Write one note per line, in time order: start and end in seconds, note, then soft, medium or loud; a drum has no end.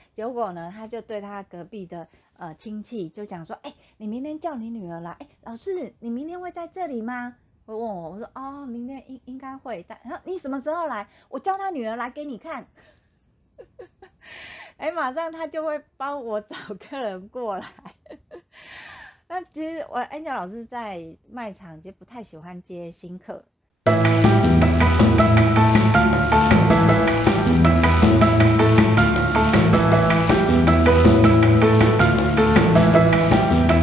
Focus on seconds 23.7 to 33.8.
23.86 24.39 A2 medium
23.86 24.17 E3 medium
23.86 24.18 E4 medium
23.86 24.18 E5 medium
23.86 high bongo medium
23.86 high conga soft
23.86 long guiro medium
24.05 high conga soft
24.05 high timbale medium
24.05 claves medium
24.24 24.55 G3 medium
24.24 24.55 G4 medium
24.24 24.56 G5 medium
24.24 high bongo medium
24.24 high conga loud
24.24 high timbale medium
24.24 low timbale medium
24.24 short guiro medium
24.43 24.96 E2 medium
24.43 high conga soft
24.43 short guiro medium
24.61 24.77 E4 medium
24.61 24.78 E5 medium
24.61 24.78 E6 medium
24.61 high bongo medium
24.61 high conga soft
24.61 high timbale medium
24.61 long guiro medium
24.80 25.12 B3 medium
24.80 25.12 B4 medium
24.80 25.12 B5 medium
24.80 high conga soft
24.80 high timbale medium
24.80 claves medium
24.99 25.89 A2 medium
24.99 high bongo medium
24.99 low bongo medium
24.99 high conga medium
24.99 low timbale medium
24.99 short guiro medium
25.18 25.50 E4 medium
25.18 25.50 E5 medium
25.18 25.50 E6 medium
25.18 high conga medium
25.18 high timbale medium
25.18 short guiro medium
25.37 high bongo medium
25.37 high conga soft
25.37 high timbale medium
25.37 long guiro medium
25.37 claves medium
25.56 25.88 A3 medium
25.56 25.88 A4 medium
25.56 25.88 A5 medium
25.56 high bongo soft
25.56 high conga soft
25.56 high timbale medium
25.75 high bongo soft
25.75 high conga medium
25.75 high timbale medium
25.75 low timbale medium
25.75 short guiro medium
25.75 claves medium
25.94 26.47 D2 medium
25.94 26.25 F4 medium
25.94 26.25 F5 medium
25.94 26.26 F6 medium
25.94 high bongo soft
25.94 high conga soft
25.94 high timbale medium
25.94 short guiro medium
26.13 high bongo medium
26.13 high conga soft
26.13 long guiro medium
26.32 26.63 A3 medium
26.32 26.63 A4 medium
26.32 26.63 A5 medium
26.32 high bongo soft
26.32 high conga soft
26.32 high timbale medium
26.51 27.40 A1 medium
26.51 high bongo medium
26.51 low bongo medium
26.51 high conga medium
26.51 high timbale loud
26.51 low timbale medium
26.51 short guiro medium
26.51 claves medium
26.70 26.86 E3 medium
26.70 26.86 E4 medium
26.70 26.86 E5 medium
26.70 high conga medium
26.70 short guiro medium
26.89 27.20 E3 medium
26.89 27.20 E4 medium
26.89 27.20 E5 medium
26.89 high bongo medium
26.89 high conga soft
26.89 long guiro medium
27.08 high conga soft
27.08 high timbale medium
27.08 claves medium
27.26 27.58 G3 medium
27.26 27.58 G4 medium
27.26 27.58 G5 medium
27.26 high bongo medium
27.26 high conga medium
27.26 high timbale medium
27.26 low timbale medium
27.26 short guiro medium
27.46 27.99 E2 loud
27.46 high conga soft
27.46 short guiro medium
27.65 27.80 E4 medium
27.65 27.80 E5 medium
27.65 27.80 E6 medium
27.65 high bongo medium
27.65 high conga soft
27.65 high timbale medium
27.65 long guiro medium
27.83 28.14 B3 medium
27.83 28.15 B4 medium
27.83 28.15 B5 medium
27.83 high conga soft
27.83 high timbale medium
27.83 claves medium
28.02 28.91 A2 loud
28.02 high bongo medium
28.02 low bongo medium
28.02 high conga medium
28.02 low timbale medium
28.02 short guiro medium
28.21 28.52 E4 medium
28.21 28.53 E5 medium
28.21 28.53 E6 medium
28.21 high conga medium
28.21 high timbale medium
28.21 short guiro medium
28.40 high bongo medium
28.40 high conga soft
28.40 high timbale medium
28.40 long guiro medium
28.40 claves medium
28.59 28.90 A3 medium
28.59 28.90 A4 medium
28.59 28.91 A5 medium
28.59 high bongo soft
28.59 high conga soft
28.59 high timbale medium
28.78 high bongo medium
28.78 high conga medium
28.78 high timbale medium
28.78 low timbale medium
28.78 short guiro medium
28.78 claves medium
28.97 29.50 D2 medium
28.97 29.28 F4 medium
28.97 29.28 F5 medium
28.97 29.29 F6 medium
28.97 high bongo soft
28.97 high conga soft
28.97 high timbale medium
28.97 short guiro medium
29.16 high bongo medium
29.16 high conga soft
29.16 long guiro medium
29.35 29.66 A3 medium
29.35 29.66 A4 medium
29.35 29.67 A5 medium
29.35 high bongo soft
29.35 high conga soft
29.35 high timbale medium
29.53 30.43 A1 medium
29.53 high bongo medium
29.53 low bongo medium
29.53 high conga medium
29.53 high timbale medium
29.53 low timbale medium
29.53 short guiro medium
29.53 claves medium
29.73 29.88 E3 medium
29.73 29.89 E4 medium
29.73 29.89 E5 medium
29.73 high conga medium
29.73 short guiro medium
29.92 30.23 E3 medium
29.92 30.23 E4 medium
29.92 30.23 E5 medium
29.92 high bongo medium
29.92 high conga soft
29.92 long guiro medium
30.10 high conga soft
30.10 high timbale medium
30.10 claves medium
30.29 30.61 G3 medium
30.29 30.61 G4 medium
30.29 30.61 G5 medium
30.29 high bongo medium
30.29 high conga loud
30.29 high timbale medium
30.29 low timbale medium
30.29 short guiro medium
30.48 31.01 E2 medium
30.48 high conga soft
30.48 short guiro medium
30.67 30.83 E4 medium
30.67 30.83 E5 medium
30.67 30.83 E6 medium
30.67 high bongo medium
30.67 high conga soft
30.67 high timbale medium
30.67 long guiro medium
30.86 31.18 B3 medium
30.86 31.18 B4 medium
30.86 31.18 B5 medium
30.86 high conga soft
30.86 high timbale medium
30.86 claves medium
31.05 31.94 A2 medium
31.05 high bongo medium
31.05 low bongo medium
31.05 high conga medium
31.05 low timbale medium
31.05 short guiro medium
31.24 31.55 E4 medium
31.24 31.56 E5 medium
31.24 31.56 E6 medium
31.24 high conga medium
31.24 high timbale medium
31.24 short guiro medium
31.43 high bongo medium
31.43 high conga soft
31.43 high timbale medium
31.43 long guiro medium
31.43 claves medium
31.62 31.93 A3 medium
31.62 31.93 A4 medium
31.62 31.93 A5 medium
31.62 high bongo soft
31.62 high conga soft
31.62 high timbale medium
31.81 high bongo medium
31.81 high conga medium
31.81 high timbale medium
31.81 low timbale medium
31.81 short guiro medium
31.81 claves medium
31.99 32.52 D2 medium
31.99 32.31 F4 medium
31.99 32.31 F5 medium
31.99 32.31 F6 medium
31.99 high bongo soft
31.99 high conga soft
31.99 high timbale medium
31.99 short guiro medium
32.18 high bongo medium
32.18 high conga soft
32.18 long guiro medium
32.37 32.69 A3 medium
32.37 32.69 A4 medium
32.37 32.69 A5 medium
32.37 high bongo soft
32.37 high conga soft
32.37 high timbale medium
32.56 33.45 A1 medium
32.56 high bongo medium
32.56 low bongo medium
32.56 high conga medium
32.56 high timbale medium
32.56 low timbale medium
32.56 short guiro medium
32.56 claves medium
32.75 32.91 E3 medium
32.75 32.91 E4 medium
32.75 32.91 E5 medium
32.75 high conga medium
32.75 short guiro medium
32.94 33.25 E3 medium
32.94 33.26 E4 medium
32.94 33.26 E5 medium
32.94 high bongo medium
32.94 high conga soft
32.94 long guiro medium
33.13 high conga soft
33.13 high timbale medium
33.13 claves medium
33.31 33.63 G3 medium
33.31 33.63 G4 medium
33.31 33.63 G5 medium
33.31 high bongo medium
33.31 high conga medium
33.31 high timbale medium
33.31 low timbale medium
33.31 short guiro medium
33.50 33.83 E2 medium
33.50 high conga soft
33.50 short guiro medium
33.69 33.83 E4 medium
33.69 33.83 E5 medium
33.69 33.83 E6 medium
33.69 high bongo medium
33.69 high conga soft
33.69 high timbale medium
33.69 long guiro medium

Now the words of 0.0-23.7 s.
结果呢，他就对他隔壁的呃亲戚就讲说，诶你明天叫你女儿来，诶老师，你明天会在这里吗？会问我，我说哦，明天应应该会。但他说你什么时候来？我叫他女儿来给你看。诶马上他就会帮我找客人过来。那其实我 Angel 老师在卖场其实不太喜欢接新客，